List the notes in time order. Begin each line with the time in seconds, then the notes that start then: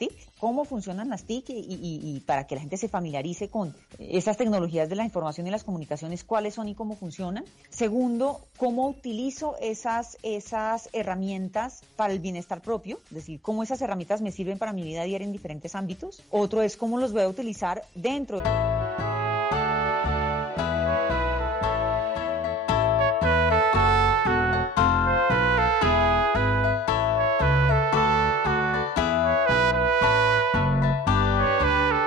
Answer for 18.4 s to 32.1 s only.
18.43 A1 A3 E4 A4 C#5 E5
18.77 F#4
18.98 A1 E4 G#4 C#5 E5
19.51 D2 D4 F#4 A4 D5 F#5
20.04 D2 D4 A4 D5 F#5
20.57 E2 G#3 E4 G#4 B4 E5
20.86 C#5
21.09 B1 E4 G#4 B4 E5
21.40 A4
21.61 A1 A3 E4 A4 C#5 E5
22.15 E2 E4 A4 C#5 E5
22.44 A4 C#5 E5
22.68 A1 E4 A4 C#5 E5
22.99 C#5
23.21 E2 E4 A4 B4 C#5 E5
23.50 A4 C#5 E5
23.73 F#1 F#4 A4 C#5 F#5
24.25 E1 F#4 A4 C#5 F#5
24.53 A4 C#5 F#5
24.77 F1 F4 A4 C5 F5
25.06 C5
25.30 B1 F4 A4 B4 C5 F5
25.57 A4 C5 F5
25.81 E1 E4 G#4 B4 E5
26.34 G#1 E4 G#4 B4 E5
26.64 G#4 B4 E5
26.87 A1 E4 A4 C#5 E5
27.17 C#5
27.39 C#2 E4 A4 B4 C#5 E5
27.69 A4 C#5 E5
27.92 D2 F#4 A4 B4 D5
28.44 D2 F#4 A4 B4 D5
28.73 A4 B4 D5
28.96 E2 E4 G#4 B4 E5
29.24 C#5
29.46 B1 E4 B4
29.51 G#4 B4 E5
29.73 B4
30.01 A1 C#5 E5 A5 B5
30.54 F#1 C#5 E5 A5 B5
30.82 E5 A5 B5
31.07 G1 G3 D4 G4 B4 D5
31.38 C#5
31.60 D2 D4 G4 B4 D5
31.91 A4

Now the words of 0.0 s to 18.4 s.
TIC, cómo funcionan las TIC y, y, y, para que la gente se familiarice con esas tecnologías de la información y las comunicaciones, cuáles son y cómo funcionan. Segundo, cómo utilizo esas, esas herramientas para el bienestar propio, es decir, cómo esas herramientas me sirven para mi vida diaria en diferentes ámbitos. Otro es cómo los voy a utilizar dentro